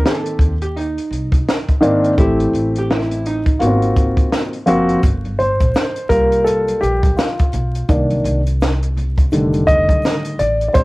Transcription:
0.00 0.51 D#3 medium
0.00 0.52 A#3 medium
0.00 0.52 C4 medium
0.00 0.52 G4 medium
0.06 0.62 A4 medium
0.06 snare loud
0.26 closed hi-hat medium
0.39 0.97 D#2 medium
0.39 kick medium
0.39 closed hi-hat medium
0.62 0.76 G4 medium
0.62 closed hi-hat soft
0.77 1.79 D#4 medium
0.77 closed hi-hat medium
0.98 closed hi-hat soft
1.11 1.40 C2 medium
1.11 closed hi-hat medium
1.32 kick medium
1.32 closed hi-hat soft
1.49 snare loud
1.68 kick medium
1.68 closed hi-hat soft
1.81 2.11 G#1 medium
1.81 2.12 D#3 medium
1.81 2.12 A#3 medium
1.81 2.13 C4 medium
1.81 2.13 D4 medium
1.81 closed hi-hat medium
2.04 closed hi-hat soft
2.17 2.47 A1 medium
2.17 3.37 E3 medium
2.17 3.38 A3 medium
2.17 3.38 C4 medium
2.17 2.78 E4 medium
2.17 3.38 G4 medium
2.17 kick loud
2.17 closed hi-hat medium
2.40 closed hi-hat soft
2.53 3.57 A1 medium
2.53 closed hi-hat medium
2.75 2.91 G4 loud
2.75 closed hi-hat soft
2.91 3.27 E4 loud
2.91 snare loud
3.11 closed hi-hat medium
3.25 4.65 D#4 medium
3.25 closed hi-hat medium
3.46 kick medium
3.46 closed hi-hat soft
3.59 4.18 G#1 loud
3.59 4.52 A#3 medium
3.59 3.68 B3 medium
3.59 4.52 F4 medium
3.59 4.53 F#4 medium
3.59 closed hi-hat medium
3.67 4.55 C4 medium
3.82 closed hi-hat soft
3.96 kick medium
3.96 closed hi-hat medium
4.17 kick medium
4.17 closed hi-hat soft
4.32 snare medium
4.53 closed hi-hat soft
4.66 4.96 F#1 medium
4.66 4.98 F3 medium
4.66 4.98 A#3 medium
4.66 4.98 C4 medium
4.66 4.99 F#4 medium
4.66 closed hi-hat medium
4.89 closed hi-hat soft
5.03 5.50 G1 loud
5.03 kick medium
5.03 closed hi-hat medium
5.03 shaker medium
5.25 closed hi-hat soft
5.25 high conga medium
5.25 shaker soft
5.39 6.06 C5 medium
5.39 closed hi-hat medium
5.39 low conga medium
5.39 shaker soft
5.60 5.72 A#1 medium
5.60 kick medium
5.60 closed hi-hat soft
5.60 shaker soft
5.74 snare loud
5.74 shaker medium
5.96 closed hi-hat soft
5.96 shaker soft
6.09 6.68 C2 medium
6.09 7.13 G3 medium
6.09 7.13 A#3 soft
6.09 7.14 F4 medium
6.09 6.47 A#4 medium
6.09 kick medium
6.09 closed hi-hat medium
6.09 low conga medium
6.09 shaker soft
6.32 closed hi-hat soft
6.32 shaker soft
6.44 6.82 A4 medium
6.44 closed hi-hat medium
6.44 shaker medium
6.67 closed hi-hat soft
6.67 high conga soft
6.67 shaker soft
6.80 7.11 A#1 medium
6.80 7.18 G4 medium
6.80 closed hi-hat medium
6.80 shaker soft
7.03 kick medium
7.03 closed hi-hat medium
7.03 high conga medium
7.03 shaker soft
7.16 7.84 F4 medium
7.16 snare loud
7.16 shaker medium
7.39 kick medium
7.39 closed hi-hat soft
7.39 shaker soft
7.53 7.82 B1 medium
7.53 closed hi-hat medium
7.53 low conga medium
7.53 shaker soft
7.75 closed hi-hat soft
7.75 shaker soft
7.89 8.18 C2 loud
7.89 8.39 D#3 medium
7.89 8.39 A#3 soft
7.89 8.40 D4 medium
7.89 kick loud
7.89 closed hi-hat medium
7.89 shaker medium
8.10 closed hi-hat soft
8.10 high conga medium
8.10 shaker soft
8.24 9.28 C2 medium
8.24 closed hi-hat medium
8.24 low conga medium
8.24 shaker soft
8.46 closed hi-hat soft
8.46 shaker soft
8.61 snare loud
8.61 shaker medium
8.82 closed hi-hat medium
8.82 shaker soft
8.96 closed hi-hat medium
8.96 low conga medium
8.96 shaker soft
9.18 kick medium
9.18 closed hi-hat soft
9.18 shaker soft
9.31 9.90 F1 medium
9.31 10.36 D3 medium
9.31 10.35 D#3 soft
9.31 10.35 G3 soft
9.31 10.35 A3 soft
9.31 closed hi-hat medium
9.31 shaker medium
9.53 closed hi-hat soft
9.53 high conga soft
9.53 shaker soft
9.67 10.41 D#5 loud
9.67 kick medium
9.67 closed hi-hat medium
9.67 shaker soft
9.89 kick medium
9.89 closed hi-hat soft
9.89 high conga medium
9.89 shaker soft
10.03 snare medium
10.03 shaker medium
10.25 closed hi-hat medium
10.25 shaker soft
10.39 10.68 A1 medium
10.39 10.67 D5 medium
10.39 closed hi-hat medium
10.39 low conga medium
10.39 shaker soft
10.60 closed hi-hat soft
10.60 shaker soft
10.68 10.74 D5 medium
10.73 10.84 A#1 medium
10.73 10.84 G3 medium
10.73 10.84 C4 soft
10.73 10.84 D4 medium
10.73 10.84 C5 medium
10.73 kick loud
10.73 closed hi-hat medium
10.73 shaker medium

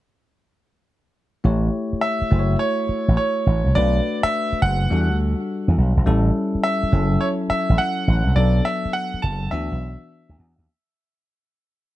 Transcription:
1.44 1.68 A1 loud
1.44 2.29 A3 medium
1.44 2.30 E4 medium
1.44 2.31 G4 medium
1.44 2.32 C#5 medium
1.93 muted slap bass stroke soft
2.01 2.56 E5 medium
2.22 muted slap bass stroke soft
2.31 2.55 F#1 medium
2.31 3.72 A3 medium
2.31 3.73 E4 medium
2.31 3.73 F#4 medium
2.31 2.41 C5 medium
2.39 3.77 C#5 medium
2.59 3.16 C#5 medium
2.89 muted slap bass stroke soft
3.08 3.16 A1 medium
3.17 3.71 C#5 medium
3.47 3.62 A1 loud
3.66 3.74 C2 medium
3.75 3.99 B1 loud
3.75 4.88 A3 medium
3.75 4.89 D4 medium
3.75 4.89 F#4 medium
3.75 4.90 B4 medium
3.75 4.25 D5 medium
4.23 4.59 E5 loud
4.23 muted slap bass stroke soft
4.52 muted slap bass stroke soft
4.62 4.85 F#1 medium
4.62 5.16 F#5 loud
4.90 5.10 E2 loud
4.90 6.04 G3 medium
4.90 6.04 D4 medium
4.90 6.05 F#4 medium
4.90 6.05 A4 medium
5.10 5.33 D2 medium
5.68 5.76 E2 medium
5.78 5.93 B1 loud
5.97 6.05 A#1 medium
6.06 6.30 A1 loud
6.06 6.93 G3 medium
6.06 6.92 C#4 medium
6.06 6.93 E4 medium
6.06 6.93 A4 medium
6.55 muted slap bass stroke soft
6.63 7.23 E5 medium
6.83 muted slap bass stroke soft
6.92 7.16 F#1 loud
6.92 8.34 F#3 medium
6.92 8.34 C#4 medium
6.92 8.35 E4 medium
6.92 8.35 A4 medium
7.21 7.27 C#5 medium
7.50 7.80 E5 medium
7.50 muted slap bass stroke soft
7.70 7.77 A1 medium
7.78 8.32 F#5 medium
8.08 8.23 A1 loud
8.27 8.35 C2 medium
8.36 8.60 B1 loud
8.36 9.49 F#3 medium
8.36 9.50 B3 medium
8.36 9.50 D4 medium
8.36 9.51 A4 medium
8.36 8.66 D5 medium
8.65 8.92 E5 medium
8.85 muted slap bass stroke soft
8.93 9.21 F#5 loud
9.14 muted slap bass stroke soft
9.22 9.47 F#1 medium
9.22 9.50 A5 medium
9.51 9.68 D2 loud
9.51 10.65 E3 medium
9.51 10.65 B3 medium
9.51 10.66 D4 medium
9.51 10.66 F#4 medium
9.51 10.34 E5 medium
9.72 9.95 B1 medium
10.29 10.37 D2 medium
10.39 10.55 E2 loud
10.58 10.66 D#2 medium

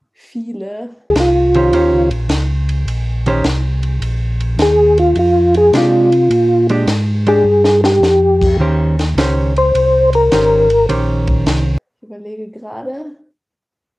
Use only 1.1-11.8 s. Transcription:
1.15 1.71 C2 medium
1.15 snare medium
1.15 hi-hat pedal medium
1.15 ride medium
1.20 2.09 F4 medium
1.54 1.72 D#3 medium
1.54 1.72 C#4 medium
1.54 1.72 G4 medium
1.54 1.72 C5 medium
1.54 ride soft
1.72 1.91 D#2 medium
1.72 2.08 D#3 soft
1.72 2.08 C#4 medium
1.72 2.08 G4 medium
1.72 2.08 C5 medium
1.72 ride medium
1.91 2.11 C#2 medium
2.10 2.28 A#1 medium
2.10 ride soft
2.29 2.85 C#2 medium
2.29 snare medium
2.29 hi-hat pedal soft
2.29 ride medium
2.69 ride soft
2.86 3.42 A#1 medium
2.86 ride medium
3.26 3.43 D#3 medium
3.26 3.44 C#4 medium
3.26 3.44 G4 medium
3.26 3.44 C5 medium
3.26 ride soft
3.44 4.00 C2 medium
3.44 snare medium
3.44 hi-hat pedal medium
3.44 ride medium
3.83 ride soft
4.00 4.57 A#1 medium
4.00 ride medium
4.40 ride soft
4.58 5.14 D#2 medium
4.58 snare medium
4.58 hi-hat pedal medium
4.58 ride medium
4.62 4.98 G#4 medium
4.98 5.17 F4 medium
4.98 ride soft
5.16 5.72 F2 medium
5.16 5.55 F4 medium
5.16 ride medium
5.54 5.75 G#4 medium
5.54 ride soft
5.73 6.29 C3 medium
5.73 6.09 G#3 medium
5.73 6.09 D4 medium
5.73 6.09 G4 medium
5.73 snare medium
5.73 hi-hat pedal medium
5.73 ride medium
5.77 6.67 F4 medium
6.12 ride soft
6.30 6.86 A#2 medium
6.30 ride medium
6.69 6.87 G#3 medium
6.69 6.87 D4 medium
6.69 6.87 G4 medium
6.69 ride soft
6.87 7.43 G#2 medium
6.87 snare medium
6.87 hi-hat pedal medium
6.87 ride medium
7.27 7.44 G#3 medium
7.27 7.44 D4 medium
7.27 7.44 G4 medium
7.27 7.81 G#4 medium
7.27 ride soft
7.44 8.00 G2 medium
7.65 snare medium
7.84 8.57 G4 medium
7.84 snare medium
8.01 8.57 F2 medium
8.01 snare medium
8.01 hi-hat pedal soft
8.42 kick medium
8.42 crash medium
8.58 9.14 D#2 medium
8.58 8.94 D#3 soft
8.58 8.95 C#4 soft
8.58 8.95 G4 medium
8.58 8.95 C5 medium
8.99 snare soft
8.99 ride soft
9.15 9.72 C#2 medium
9.15 9.52 D#3 medium
9.15 9.52 C#4 medium
9.15 9.52 G4 medium
9.15 9.52 C5 medium
9.15 snare medium
9.15 hi-hat pedal soft
9.15 ride medium
9.56 10.10 C5 medium
9.56 ride soft
9.74 10.30 C2 medium
9.74 ride medium
10.13 10.86 A#4 medium
10.13 ride soft
10.32 10.87 G#1 medium
10.32 10.66 D#3 soft
10.32 10.67 C#4 medium
10.32 10.67 G4 medium
10.32 10.67 C5 medium
10.32 snare medium
10.32 hi-hat pedal medium
10.32 ride medium
10.70 ride soft
10.89 11.44 A#1 medium
10.89 11.79 D#3 medium
10.89 11.79 C#4 medium
10.89 11.79 G4 medium
10.89 11.79 C5 medium
10.89 ride medium
11.27 kick medium
11.27 ride soft
11.46 11.79 C2 medium
11.46 snare medium
11.46 hi-hat pedal medium
11.46 ride medium

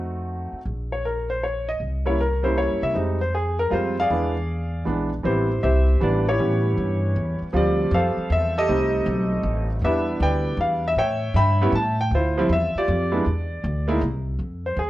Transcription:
0.00 0.48 F2 medium
0.00 0.57 A3 soft
0.00 0.58 C4 soft
0.00 0.58 D#4 soft
0.00 0.58 F#4 medium
0.52 muted upright bass stroke soft
0.65 1.76 A#1 medium
0.92 1.05 C#5 medium
1.05 1.28 A#4 medium
1.30 1.42 C5 medium
1.43 1.69 C#5 medium
1.68 1.80 D#5 medium
1.80 2.65 C2 medium
2.06 2.17 G3 medium
2.06 2.17 A#3 soft
2.06 2.17 C#4 medium
2.06 2.17 E4 medium
2.06 2.19 C#5 medium
2.21 2.43 A#4 medium
2.43 2.92 G3 medium
2.43 2.92 A#3 medium
2.43 2.93 C#4 medium
2.43 2.93 E4 medium
2.43 2.57 C5 medium
2.58 2.81 C#5 medium
2.71 2.82 G2 soft
2.83 2.94 C3 medium
2.83 2.95 E5 medium
2.94 3.68 F2 medium
2.94 3.17 G3 soft
2.94 3.18 G#3 soft
2.94 3.18 C4 soft
2.94 3.18 D#4 medium
3.21 3.33 C5 medium
3.35 3.58 G#4 medium
3.59 3.72 A#4 medium
3.70 4.07 F2 medium
3.70 3.94 G3 medium
3.70 3.94 G#3 medium
3.70 3.94 C4 medium
3.70 3.94 F4 medium
3.70 3.96 C5 medium
4.00 4.84 G#4 medium
4.00 4.84 D5 medium
4.00 4.84 F5 medium
4.10 4.82 E2 medium
4.10 4.33 E3 medium
4.10 4.33 G#3 soft
4.10 4.33 B3 soft
4.10 4.33 D4 medium
4.85 5.22 A#1 medium
4.85 5.09 E3 medium
4.85 5.09 G#3 medium
4.85 5.09 B3 soft
4.85 5.09 D4 medium
5.23 5.62 A1 medium
5.23 5.47 E3 medium
5.23 5.47 G3 soft
5.23 5.47 B3 medium
5.23 5.47 C4 medium
5.23 5.62 G4 medium
5.23 5.60 C5 medium
5.27 5.86 E4 medium
5.63 6.00 C2 medium
5.63 6.23 G4 medium
5.63 6.23 C5 medium
5.63 6.02 E5 medium
6.00 6.38 A1 medium
6.00 6.23 E3 medium
6.00 6.24 G3 medium
6.00 6.24 B3 medium
6.00 6.24 D4 medium
6.00 6.28 D5 medium
6.28 7.38 E4 medium
6.28 7.38 G4 medium
6.28 7.38 C#5 medium
6.39 6.76 A2 medium
6.39 7.46 E3 medium
6.39 7.46 G3 soft
6.39 7.46 B3 soft
6.39 7.46 C#4 medium
6.77 7.14 G2 medium
7.16 7.39 E2 medium
7.41 muted upright bass stroke soft
7.53 7.90 D2 medium
7.53 8.60 F3 medium
7.53 8.60 G3 medium
7.53 8.60 C4 medium
7.53 8.61 F4 medium
7.53 8.14 G4 medium
7.53 7.94 D5 medium
7.91 8.15 F2 medium
7.91 8.53 A4 medium
7.91 8.53 C5 medium
7.91 8.32 F5 medium
8.17 muted upright bass stroke soft
8.30 8.67 E2 medium
8.30 8.57 E5 medium
8.58 9.67 G4 medium
8.58 9.67 A4 medium
8.58 9.67 D#5 loud
8.68 9.05 C2 medium
8.68 9.75 G3 medium
8.68 9.75 A3 medium
8.68 9.75 C4 medium
8.68 9.75 D#4 medium
9.06 9.43 B1 medium
9.44 9.81 A1 medium
9.81 10.19 E2 medium
9.81 10.90 G3 medium
9.81 10.90 B3 medium
9.81 10.90 D4 medium
9.81 10.91 E4 medium
9.81 10.43 G4 medium
9.81 10.21 B4 medium
9.81 10.19 E5 medium
10.20 10.57 D2 medium
10.20 10.81 B4 medium
10.20 10.81 D5 medium
10.20 10.57 G5 medium
10.57 10.95 E2 medium
10.57 10.86 F5 medium
10.88 10.93 E5 medium
10.96 11.33 A2 medium
10.96 11.57 C#5 medium
10.96 11.34 E5 medium
10.96 11.35 G5 loud
11.34 11.71 G2 medium
11.34 11.95 E5 medium
11.34 11.95 G5 medium
11.34 11.71 B5 loud
11.61 11.72 G3 medium
11.61 11.72 B3 medium
11.61 11.73 C#4 medium
11.61 11.73 E4 medium
11.72 12.09 A2 medium
11.72 11.98 A5 medium
12.01 12.11 G5 medium
12.11 12.48 D2 medium
12.11 12.72 F4 medium
12.11 12.52 C5 medium
12.15 12.37 E4 medium
12.37 12.48 F3 medium
12.37 12.48 G3 medium
12.37 12.49 C4 medium
12.37 12.49 E4 medium
12.49 12.73 E2 medium
12.49 12.77 E5 medium
12.75 13.24 F4 medium
12.75 13.24 G4 medium
12.75 13.99 D5 medium
12.75 muted upright bass stroke soft
12.88 13.24 F2 medium
13.12 13.24 G#3 medium
13.12 13.24 B3 medium
13.12 13.24 D4 medium
13.12 13.24 E4 medium
13.26 13.62 E2 medium
13.64 14.00 D2 medium
13.88 14.00 G#3 medium
13.88 14.00 A#3 medium
13.88 14.00 D#4 medium
13.88 14.00 E4 medium
14.01 14.38 C2 medium
14.39 14.76 F2 medium
14.66 14.79 C5 medium
14.76 14.89 D#2 medium
14.76 14.89 G#4 medium

